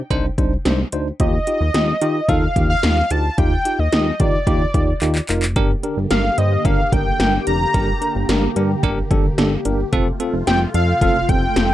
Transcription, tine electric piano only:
0.11 D4 D#4 C5
0.38 D4 D#4 C5
0.65 D4 D#4 C5
0.93 D4 D#4 C5
1.20 D#4 F4 G4
1.47 D#4 F4 G4
1.75 D#4 F4 G4
2.02 D#4 F4 G4
2.29 D#4 F4 A4
2.56 D#4 F4 G4
2.84 D#4 F4 G4
3.11 D#4 F4 G4
3.38 D#4 F4 G4
3.65 D#4 F4 G4
3.92 D#4 F4 G4
4.20 D#4 F4 G4
4.47 D#4 F4 G4
4.74 D#4 F4 G4
5.02 D#4 F4 G4
5.29 D#4 F4 A#4
5.56 D4 G4 A#4
5.83 D4 G4 A#4
6.11 D4 G4 A#4
6.38 D4 G4 C5
6.65 D4 G4 A#4
6.92 D4 G4 A#4
7.20 D4 G4 A#4
7.47 D4 G4 A#4
7.74 D4 G4 A#4
8.02 D4 G4 A#4
8.29 D4 G4 A#4
8.56 D4 G4 A#4
8.84 D4 G4 A#4
9.11 D4 G4 A4
9.38 D4 G4 A4
9.65 D4 G4 A#4
9.93 C4 F4 A4
10.20 C4 F4 A4
10.47 C4 F4 G4
10.75 C4 F4 A4
11.02 C4 F4 A4
11.29 C4 F4 A4
11.56 C4 F4 A4

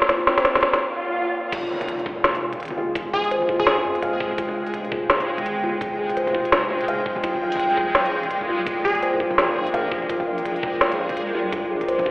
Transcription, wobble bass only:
1.52 F1
2.24 F1
2.60 G1
3.31 G1
3.85 F2
4.38 F1
5.10 F1
5.46 G1
6.17 F1
6.92 E1
7.13 D#1
7.24 A#1
7.95 A#1
8.31 C2
9.02 C2
9.56 A#1
10.10 A#1
10.81 A#1
11.17 C2
11.67 B1
11.88 A#1

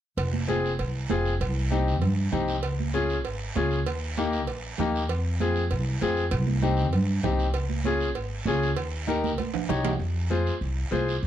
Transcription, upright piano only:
0.48 C4 F4 G#4
1.10 C4 F4 G#4
1.71 C4 D#4 G4
2.32 C4 D#4 G4
2.94 C#4 F4 G#4
3.56 C#4 F4 G#4
4.18 A#3 D#4 G4
4.79 A#3 D#4 G4
5.40 C4 F4 G#4
6.01 C4 F4 G#4
6.62 C4 D#4 G4
7.23 C4 D#4 G4
7.85 C#4 F4 G#4
8.47 C#4 F4 G#4
9.07 D#4 G4 A#4
9.69 D#4 G4 C#5
10.30 F4 G#4 C5
10.91 F4 G#4 C5

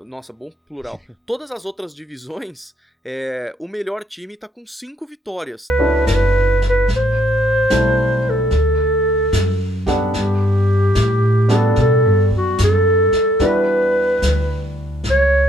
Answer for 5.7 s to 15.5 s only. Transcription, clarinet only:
Already playing: B4
6.07 A#4
6.14 B4
6.69 B4
6.96 C5
8.30 A4
10.19 G4
11.54 A4
11.81 A4
12.37 F#4
12.64 A4
13.46 B4
15.10 C#5

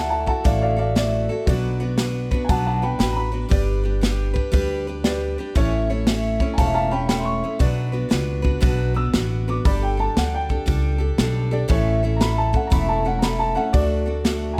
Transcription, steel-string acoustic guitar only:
Already playing: A3 E4 F#4 A4
0.26 E4 F#4 A4
0.44 D3 A3 E4 F#4 A4
0.76 E4 F#4 A4
0.95 A3 E4 F#4 A4
1.29 E4 F#4 A4
1.48 B2 F#3 B3 D4 F#4 B4
1.80 B3 D4 F#4 B4
1.97 B3 D4 F#4 B4
2.31 B3 D4 F#4 B4
2.49 B2 F#3 B3 D4 F#4 B4
2.82 B3 D4 F#4 B4
2.99 B3 D4 F#4 B4
3.32 B3 D4 F#4 B4
3.49 G3 D4 G4 B4
3.83 D4 G4 B4
4.01 G3 D4 G4 B4
4.34 D4 G4 B4
4.52 G3 D4 G4 B4
4.87 D4 G4 B4
5.05 G3 D4 G4 B4
5.38 D4 G4 B4
5.55 A2 E3 A3 C#4 E4 C#5
5.90 A3 C#4 E4 C#5
6.07 A3 C#4 E4 C#5
6.41 A3 C#4 E4 C#5
6.58 A2 E3 A3 C#4 E4 C#5
6.91 A3 C#4 E4 C#5
7.09 A3 C#4 E4 C#5
7.44 A3 C#4 E4 C#5
7.59 B2 F#3 B3 D4 F#4 B4
7.92 B3 D4 F#4 B4
8.09 B3 D4 F#4 B4
8.42 B3 D4 F#4 B4
8.60 B2 F#3 B3 D4 F#4 B4
8.94 B3 D4 F#4 B4
9.13 B3 D4 F#4 B4
9.48 B3 D4 F#4 B4
9.65 G3 D4 G4 A4
9.97 D4 G4 A4
10.16 G3 D4 G4 A4
10.49 D4 G4 A4
10.66 G3 D4 G4 A4
10.98 D4 G4 A4
11.19 G3 D4 G4 A4
11.51 D4 G4 A4
11.68 A2 E3 A3 C#4 E4 A4
12.03 A3 C#4 E4 A4
12.20 A3 C#4 E4 A4
12.53 A3 C#4 E4 A4
12.70 A2 E3 A3 C#4 E4 A4
13.05 A3 C#4 E4 A4
13.22 A3 C#4 E4 A4
13.55 A3 C#4 E4 A4
13.73 D3 A3 D4 F#4 A4
14.06 D4 F#4 A4
14.24 A3 D4 F#4 A4

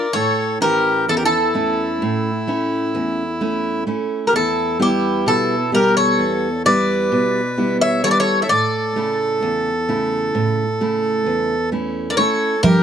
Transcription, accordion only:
Already playing: A#4
0.15 A4
0.62 G4
1.09 E4
1.17 G4
1.24 E4
4.28 G4
4.36 E4
4.82 E4
5.28 E4
5.75 G4
5.98 A4
6.66 B4
7.82 C#5
8.05 A4
8.13 B4
8.21 A4
8.44 C#5
8.53 A4
12.11 A#4
12.20 A4
12.66 G4

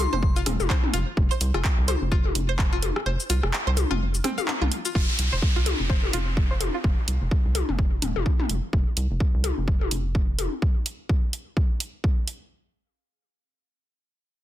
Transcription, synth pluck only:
0.13 C5
0.36 F4
0.70 C5
0.93 F4
1.31 C5
1.54 F4
1.88 C5
2.12 F4
2.49 C5
2.73 F4
3.06 C5
3.30 F4
3.67 C5
3.91 F4
4.24 C4
4.38 F5
4.62 F4
4.85 F4
4.95 F4
5.32 C5
5.56 F4
5.90 C5
6.13 F4
6.51 C5
6.74 F4

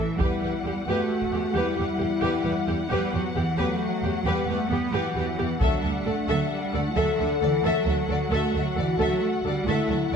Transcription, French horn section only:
Already playing: A3
0.20 E4
0.87 F#4
1.54 E4
2.89 B3
3.57 A3
4.25 G3
4.92 F#3
5.39 B3
5.61 D4
6.96 A4
8.31 F#4
9.66 E4

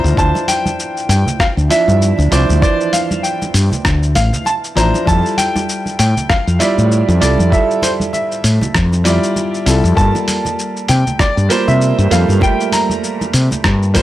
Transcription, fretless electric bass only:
0.04 D2
0.17 D2
1.09 G2
1.57 D2
1.88 G2
2.19 D2
2.32 C2
2.49 D2
3.54 G2
3.85 D2
4.15 A1
4.77 A1
5.07 F2
5.99 A2
6.47 F2
6.78 A2
7.08 F2
7.22 C2
7.39 F2
8.44 A2
8.75 F2
9.66 C2
9.84 F2
9.97 G2
10.89 C3
11.37 G2
11.68 C3
11.99 G2
12.11 F2
12.29 G2
13.34 C3
13.64 G2
13.95 G1

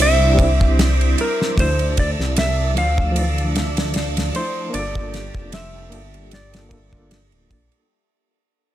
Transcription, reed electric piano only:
Already playing: G3 C4 D4 E4
0.19 G3 C4 D4
0.24 E4
0.35 G3 C4
0.41 D4 E4
1.56 F3 A3 D4
1.61 E4
2.75 F3 A3 D4
2.79 F4
3.12 F3 A3
3.18 E3 D4
4.33 F3 A3 D4
4.38 E4
4.70 A#3 D4
4.76 F4 A4
5.90 A#3 D4 F4
5.95 A4
6.51 A#3 D4 F4
6.56 A4
6.69 A#3 D4 F4
6.74 A4
6.89 A#3 D4
6.95 F4 A4

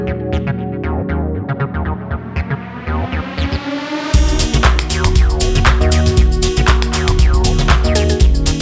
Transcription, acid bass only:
0.07 D#2
0.32 D#2
0.47 C#3
0.83 D#2
0.98 A#2
1.09 D#2
1.34 G#2
1.48 C#3
1.60 C#3
1.74 D#2
1.85 D#2
2.10 D#2
2.36 D#2
2.50 C#3
2.87 D#2
3.01 A#2
3.12 D#2
3.38 D#2
3.52 D#2
4.14 D#2
4.39 D#2
4.54 C#3
4.90 D#2
5.04 A#2
5.16 D#2
5.41 G#2
5.55 C#3
5.67 C#3
5.81 D#2
5.92 D#2
6.17 D#2
6.43 D#2
6.57 C#3
6.94 D#2
7.08 A#2
7.19 D#2
7.44 G#2
7.59 C#3
7.70 C#3
7.84 D#2
7.95 D#2
8.21 D#2
8.46 D#2

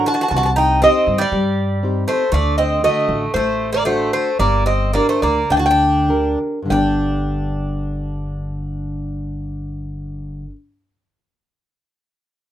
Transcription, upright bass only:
0.31 C2
1.07 G2
1.32 G2
2.32 D2
3.08 A1
3.34 A1
4.39 G1
5.22 D2
5.50 D2
6.70 G1

